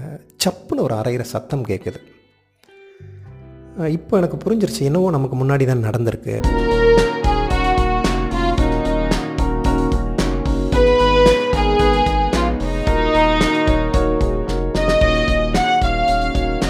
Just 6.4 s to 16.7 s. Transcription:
6.44 sub bass D#1, upright piano A#2 C#4 D#4 F#4 A#4, analog synth pad D#3 A#3 C#4 F#4, violin section A#4, kick, closed hi-hat
6.57 snare
6.70 sub bass D#1, upright piano C#4 D#4 F#4 C#5, closed hi-hat
6.97 upright piano C#4 D#4 F#4 C#5, snare, clap, closed hi-hat
7.24 sub bass D#1, upright piano C#4 D#4 F#4 A#4, violin section G#4, kick, closed hi-hat
7.50 sub bass D#1, upright piano C#4 D#4 F#4 A#4, violin section F#4, kick, closed hi-hat
7.64 closed hi-hat
7.77 sub bass D#1, upright piano C#4 D#4 F#4 A#4, violin section F#4, kick, closed hi-hat
8.04 sub bass F1, upright piano C#4 D#4 F#4 A#4, snare, clap, closed hi-hat
8.31 sub bass F1, upright piano C#4 D#4 F#4 A#4, violin section F4, open hi-hat
8.58 sub bass D#1, upright piano A#2 C#4 D#4 F#4 A#4, violin section D#4, kick, closed hi-hat
8.71 snare
8.85 sub bass D#1, upright piano C#4 D#4 F#4 A#4, closed hi-hat
9.11 upright piano C#4 D#4 F#4 A#4, snare, clap, closed hi-hat
9.38 sub bass D#1, upright piano C#4 D#4 F#4 A#4, kick, closed hi-hat
9.64 sub bass D#1, upright piano C#4 D#4 F#4 A#4, kick, closed hi-hat
9.78 closed hi-hat
9.92 sub bass D#1, upright piano C#4 D#4 F#4 A#4, kick, closed hi-hat
10.18 sub bass F1, upright piano C#4 D#4 F#4 C#5, snare, clap, closed hi-hat
10.45 sub bass F#1, upright piano C#4 D#4 F#4 A#4, kick, open hi-hat
10.72 sub bass G#1, upright piano G#2 D#3 B3 D#4 G#4 B4, analog synth pad G#3 B3 D#4, violin section B4, kick, closed hi-hat
10.85 snare
11.00 sub bass G#1, upright piano B3 D#4 G#4 B4, closed hi-hat
11.26 upright piano B3 D#4 G#4 C#5, snare, clap, closed hi-hat
11.40 closed hi-hat
11.53 sub bass G#1, upright piano B3 D#4 G#4 A#4, violin section G#4, kick, closed hi-hat
11.79 sub bass G#1, upright piano B3 D#4 G#4 B4, kick, closed hi-hat
11.93 closed hi-hat
12.06 sub bass G#1, upright piano B3 D#4 G#4 B4, kick, closed hi-hat
12.33 sub bass A#1, upright piano B3 D#4 G#4 C#5, violin section F4, snare, clap, closed hi-hat
12.60 sub bass F1, upright piano B3 D#4 G#4 C#5, violin section D#4, open hi-hat
12.86 sub bass D#1, upright piano A#2 A#3 D#4 F#4 A#4, analog synth pad D#3 F#4 A#4, kick, closed hi-hat
13.14 sub bass D#1, upright piano A#3 D#4 F#4 A#4, closed hi-hat
13.40 upright piano A#3 D#4 F#4 A#4, snare, clap, closed hi-hat
13.55 closed hi-hat
13.67 sub bass D#1, upright piano A#3 D#4 F#4 C#5, kick, closed hi-hat
13.94 sub bass D#1, upright piano A#3 D#4 F#4 C#5, kick, closed hi-hat
14.20 sub bass D#1, upright piano A#3 D#4 F#4 G#4 A#5, kick, closed hi-hat
14.47 sub bass F1, upright piano A#3 D#4 F#4 A#4 F#5, snare
14.74 sub bass F1, upright piano A#3 D#4 F#4 A#4, violin section D#5, snare
14.88 snare
15.00 sub bass D#1, upright piano A#2 D#4 F#4 C#5, analog synth pad D#3 A#3 C#4 F#4, kick, crash
15.14 snare
15.28 sub bass D#1, upright piano D#4 F#4 C#5, kick, closed hi-hat
15.54 upright piano D#4 F#4 G#4, violin section F#5, snare, clap, closed hi-hat
15.82 sub bass D#1, upright piano D#4 F#4 C#5, violin section F5, kick, closed hi-hat
16.08 sub bass D#1, upright piano D#4 F#4 C#5, closed hi-hat
16.21 closed hi-hat
16.34 sub bass D#1, upright piano D#4 F#4 C#5, kick, closed hi-hat
16.62 sub bass F1, upright piano D#4 F#4 C#5, violin section D#5, snare, clap, closed hi-hat

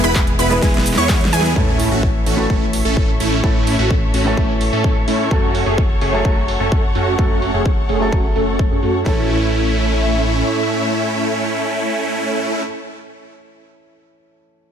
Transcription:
Already playing: grand piano G#3 B3 E4 B4, string section G#3 B3 E4
0.04 analog synth bass E1, supersaw synth B3 E4 B4, synth pluck B5, closed hi-hat, cabasa
0.15 kick, clap, closed hi-hat, cabasa
0.27 closed hi-hat
0.39 analog synth bass E1, supersaw synth B3 E4 B4, synth pluck B5, open hi-hat, cabasa
0.50 grand piano G#3 B3 E4 B4, closed hi-hat, cabasa
0.62 analog synth bass E1, supersaw synth B3 E4 G#4, synth pluck G#5, kick, snare, closed hi-hat, cabasa
0.74 snare, closed hi-hat
0.86 open hi-hat, cabasa
0.94 analog synth bass E2, snare, closed hi-hat
0.98 supersaw synth B3 E4 C#5, synth pluck C#6, cabasa
1.09 kick, snare, clap, closed hi-hat, cabasa
1.21 closed hi-hat
1.25 snare
1.33 analog synth bass E2, supersaw synth B3 E4 G#4, synth pluck G#5, open hi-hat, cabasa
1.41 snare, closed hi-hat
1.45 cabasa
1.55 analog synth bass A1, grand piano A2 E3 A3 C#4 A4, supersaw synth A3 C#4 E4, string section A4 C#5 E5 C#6, kick, sub drop
1.80 open hi-hat
1.91 analog synth bass A1, supersaw synth A3 C#4 F#4
2.03 kick
2.26 analog synth bass A1, supersaw synth A3 C#4 F#4, open hi-hat
2.37 grand piano A2 E3 A3 C#4 A4
2.50 analog synth bass A1, supersaw synth A3 C#4 E4, kick
2.73 open hi-hat
2.85 analog synth bass A1, supersaw synth A3 C#4 A4
2.97 kick
3.20 analog synth bass A1, supersaw synth A3 C#4 E4, open hi-hat
3.42 analog synth bass A1, grand piano A2 E3 A3 C#4 A4, supersaw synth C#4 E4, kick
3.67 open hi-hat
3.79 analog synth bass A1, supersaw synth A3 C#4 F#4
3.91 kick
4.14 analog synth bass A1, supersaw synth A3 C#4 F#4, open hi-hat
4.24 grand piano A2 E3 A3 C#4 A4
4.37 analog synth bass A1, supersaw synth A3 E4, kick
4.61 open hi-hat
4.73 analog synth bass A2, supersaw synth A3 C#4 A4
4.84 kick
5.08 analog synth bass A2, supersaw synth A3 C#4 E4, open hi-hat
5.30 analog synth bass F#1, grand piano F#3 A3 C#4 A4, supersaw synth A3 C#4 F#4, string section F#5, kick
5.55 open hi-hat
5.66 analog synth bass F#1, supersaw synth A3 C#4 G#4
5.78 kick
6.01 analog synth bass F#1, supersaw synth A3 C#4 G#4, open hi-hat
6.12 grand piano F#3 A3 C#4 A4
6.25 analog synth bass F#1, supersaw synth A3 C#4 F#4, kick
6.48 open hi-hat
6.60 analog synth bass F#1, supersaw synth A3 C#4 A4
6.72 kick
6.95 analog synth bass F#1, supersaw synth A3 C#4 F#4, open hi-hat
7.17 analog synth bass F#1, grand piano F#3 A3 C#4 A4, supersaw synth A3 C#4 F#4, kick
7.42 open hi-hat
7.54 analog synth bass F#1, supersaw synth A3 C#4 G#4
7.66 kick
7.89 analog synth bass F#1, supersaw synth A3 C#4 G#4, open hi-hat
8.00 grand piano F#3 A3 C#4 A4
8.12 analog synth bass F#1, supersaw synth A3 C#4 F#4, kick
8.36 analog synth bass F#1, supersaw synth A3 C#4 A4, open hi-hat
8.59 kick
8.71 analog synth bass F#2, supersaw synth A3 C#4 G#4
8.83 analog synth bass F#2, supersaw synth A3 C#4 F#4, open hi-hat
9.04 analog synth bass A1, string section A2 A3 E4 C#5 E5, grand piano E3 A3 C#4 A4, supersaw synth A3 C#4 E4, kick

